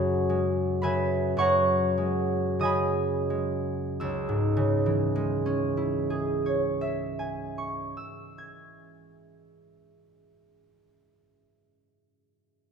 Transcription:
0.00 1.36 F#2 soft
0.00 0.82 C#3 soft
0.00 2.71 F#3 soft
0.00 1.37 C#5 soft
0.00 0.82 E5 medium
0.00 1.38 F#5 medium
0.00 0.82 G#5 soft
0.00 1.38 A#5 medium
0.00 1.37 C#6 medium
0.00 1.30 E6 medium
0.00 0.40 F#6 medium
0.29 1.96 G#3 soft
0.82 2.59 C#3 soft
0.82 4.05 B4 soft
0.82 4.73 E5 soft
0.82 2.61 G#5 soft
0.82 1.79 B5 medium
1.37 4.05 F#2 soft
1.37 5.28 C#5 soft
1.37 4.05 F#5 soft
1.37 5.28 C#6 medium
1.41 4.05 A#5 soft
1.98 3.29 G#3 soft
2.59 4.06 C#3 soft
2.59 4.06 D#5 soft
2.59 6.53 G#5 soft
2.59 4.05 D#6 medium
2.65 4.06 B5 soft
3.30 5.14 G#3 soft
4.00 7.91 C#2 soft
4.00 7.78 E6 soft
4.29 8.19 G#2 soft
4.57 8.47 C#3 soft
4.86 8.76 E3 soft
5.16 8.94 G#3 soft
5.46 9.24 C#4 soft
5.77 9.56 E4 soft
6.10 9.89 G#4 soft
6.46 10.24 C#5 soft
6.81 10.60 E5 soft
7.19 10.78 G#5 soft
7.58 10.78 C#6 soft
7.97 10.78 E6 soft
8.38 10.79 G#6 soft

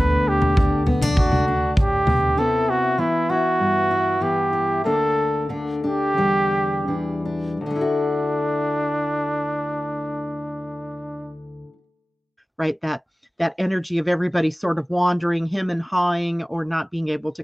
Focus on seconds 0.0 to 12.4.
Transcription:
0.00 1.17 D2 medium
0.00 2.33 D2 medium
0.00 0.56 D3 soft
0.00 0.85 B3 soft
0.00 0.56 D4 medium
0.00 0.30 B4 medium
0.28 0.88 G4 medium
0.42 floor tom medium
0.57 2.37 D3 medium
0.57 0.86 D4 medium
0.57 kick medium
0.86 1.02 B3 medium
0.86 floor tom medium
1.02 1.47 D4 soft
1.02 floor tom medium
1.17 2.38 D2 medium
1.17 1.73 F#4 medium
1.17 kick medium
1.17 floor tom medium
1.32 mid tom medium
1.48 2.34 D4 medium
1.77 2.06 A2 soft
1.77 2.40 G4 medium
1.77 kick medium
2.07 2.37 B2 soft
2.07 floor tom medium
2.07 mid tom medium
2.37 2.98 C3 medium
2.37 2.97 B3 soft
2.37 3.28 E4 medium
2.37 2.71 A4 medium
2.70 3.01 F#4 medium
2.98 4.19 E3 soft
2.98 4.20 B3 soft
2.98 3.32 E4 medium
3.29 3.90 E4 medium
3.29 4.24 F#4 medium
3.59 4.80 G2 medium
3.91 4.52 E4 soft
4.20 4.80 E3 soft
4.20 4.81 B3 soft
4.20 4.85 G4 medium
4.53 4.81 E4 soft
4.85 6.17 D2 medium
4.85 6.14 A#3 soft
4.85 5.49 D4 soft
4.85 5.49 A4 medium
5.49 6.87 D3 soft
5.49 5.82 D4 soft
5.83 6.13 D4 soft
5.83 7.19 G4 medium
6.17 7.56 E2 medium
6.17 7.61 G3 soft
6.17 6.87 D4 soft
6.88 7.56 E3 soft
6.88 7.24 D4 soft
7.25 7.57 D4 soft
7.60 11.63 D2 soft
7.60 11.37 D4 medium
7.66 11.68 D3 soft
7.71 11.73 A3 soft
7.75 11.78 E4 soft
7.81 11.83 F#4 soft

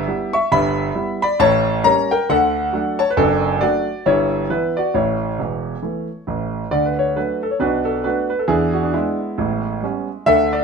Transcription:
0.00 0.30 G4 medium
0.00 0.33 E5 loud
0.07 0.32 G3 soft
0.07 0.32 B3 soft
0.07 0.32 E4 medium
0.33 0.50 E5 medium
0.33 0.51 C#6 loud
0.52 0.89 G1 medium
0.52 0.89 G2 medium
0.52 1.19 E5 medium
0.52 1.21 B5 loud
0.95 1.19 G3 medium
0.95 1.20 B3 soft
0.95 1.20 E4 medium
1.22 1.39 D5 medium
1.22 1.40 B5 loud
1.40 1.77 A1 medium
1.40 1.77 A2 loud
1.40 1.82 C#5 medium
1.40 1.84 A5 loud
1.84 2.09 G3 soft
1.84 2.09 A#3 soft
1.84 2.09 C#4 soft
1.84 2.09 C#5 medium
1.84 2.10 A#5 loud
2.11 2.28 A#4 medium
2.11 2.29 G5 loud
2.29 2.67 D2 medium
2.29 2.67 D3 medium
2.29 2.96 A4 medium
2.29 3.00 F#5 loud
2.73 2.97 F#3 medium
2.73 2.97 A3 medium
2.73 2.98 D4 medium
2.99 3.11 C#5 medium
2.99 3.11 A5 medium
3.10 3.16 B4 medium
3.17 3.55 F#1 medium
3.17 3.54 F#2 medium
3.17 3.59 D4 medium
3.17 3.61 A4 loud
3.61 3.86 F#3 soft
3.61 3.86 A3 soft
3.61 3.86 D4 medium
3.61 4.03 F#4 medium
3.61 4.05 D5 medium
4.06 4.43 G1 medium
4.06 4.43 G2 medium
4.06 4.47 E4 medium
4.06 4.50 C#5 medium
4.50 4.74 E3 soft
4.50 4.75 B3 soft
4.50 4.75 E4 medium
4.50 4.76 B4 medium
4.77 4.94 F#4 medium
4.77 4.94 D5 medium
4.94 5.30 A1 medium
4.94 5.30 A2 medium
4.94 5.81 E4 medium
4.94 6.27 C#5 medium
5.39 5.74 E1 medium
5.39 5.74 E2 medium
5.82 6.07 E3 soft
5.82 6.07 A3 soft
5.82 6.07 E4 soft
6.27 6.63 A1 medium
6.27 6.63 A2 medium
6.71 7.09 D2 medium
6.71 7.09 D3 medium
6.71 6.85 D5 medium
6.85 6.98 B4 medium
6.99 7.16 C#5 medium
7.16 7.41 F#3 soft
7.16 7.41 A3 soft
7.16 7.41 D4 soft
7.16 7.43 B4 medium
7.43 7.52 A4 medium
7.51 7.60 C#5 medium
7.60 7.98 B1 medium
7.60 7.98 B2 medium
7.60 7.85 D4 medium
7.60 7.85 F#4 medium
7.60 7.87 B4 medium
7.85 8.04 A4 medium
8.04 8.29 A3 soft
8.04 8.29 B3 soft
8.04 8.30 D4 medium
8.04 8.30 F#4 medium
8.04 8.28 B4 medium
8.30 8.39 B4 medium
8.39 8.49 A4 medium
8.48 8.86 E2 medium
8.48 8.86 E3 medium
8.48 8.74 D4 medium
8.48 8.74 E4 medium
8.48 8.75 G#4 medium
8.73 8.83 F#4 medium
8.83 8.92 D4 medium
8.94 10.23 G#3 medium
8.94 9.82 B3 medium
8.94 9.18 D4 soft
8.94 10.27 E4 medium
9.38 9.76 A1 medium
9.38 9.76 A2 medium
9.82 10.07 G3 soft
9.82 10.07 B3 soft
9.82 10.08 C#4 soft
10.26 10.64 D2 medium
10.26 10.64 D3 medium
10.26 10.52 A4 medium
10.26 10.53 E5 loud
10.53 10.64 D5 medium

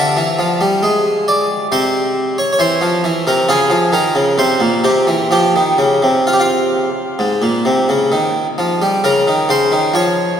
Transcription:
0.00 0.15 D3 medium
0.00 1.67 D4 soft
0.00 1.07 E5 medium
0.17 0.38 E3 medium
0.39 0.60 F3 medium
0.61 0.82 G3 medium
0.83 1.47 G#3 medium
1.28 1.65 D5 medium
1.72 2.35 C3 medium
1.72 2.38 C5 medium
2.38 2.51 C#5 medium
2.53 2.60 C#5 medium
2.59 2.80 E3 medium
2.59 3.26 C5 medium
2.81 3.03 F3 soft
3.04 3.25 E3 soft
3.27 3.48 C3 soft
3.27 3.49 A#4 medium
3.49 3.70 C#3 medium
3.49 4.34 F4 soft
3.49 3.94 G#4 medium
3.70 3.91 F3 medium
3.92 4.14 D#3 soft
3.92 4.38 A#4 medium
4.15 4.37 C#3 soft
4.38 4.60 C3 medium
4.38 4.85 C5 medium
4.60 4.83 A#2 medium
4.84 5.06 C3 soft
4.84 5.31 G4 medium
5.07 5.30 E3 soft
5.31 5.53 F3 medium
5.31 6.25 G4 medium
5.56 5.78 D#3 soft
5.78 6.00 C#3 medium
6.02 6.86 C3 soft
6.27 6.33 F4 soft
6.33 6.40 G4 soft
6.40 8.11 F4 soft
7.19 7.41 G#2 medium
7.42 7.64 A#2 soft
7.65 7.87 C3 soft
7.89 8.11 C#3 soft
8.12 8.45 D#3 soft
8.58 8.80 F3 soft
8.82 9.03 G3 soft
9.04 9.26 C#3 medium
9.04 9.50 A#4 medium
9.28 9.49 D#3 soft
9.49 9.71 C#3 medium
9.49 9.95 C5 medium
9.72 9.93 D#3 soft
9.94 10.39 F3 soft
9.94 10.39 C#5 medium

